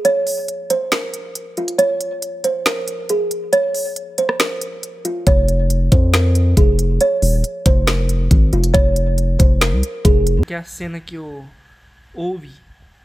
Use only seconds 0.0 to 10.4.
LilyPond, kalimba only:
\new Staff \with { instrumentName = "Kalimba" } { \time 4/4 \key f \minor \tempo 4 = 138 des''4. c''8 bes'4. f'8 | des''4. c''8 bes'4 aes'8 r8 | des''4. c''8 bes'4. f'8 | des''4. c''8 bes'4 aes'8 r8 |
des''4. c''8 bes'4. f'8 | des''4. c''8 bes'4 aes'8 r8 | }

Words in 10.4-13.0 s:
aqui é a cena que o ouve.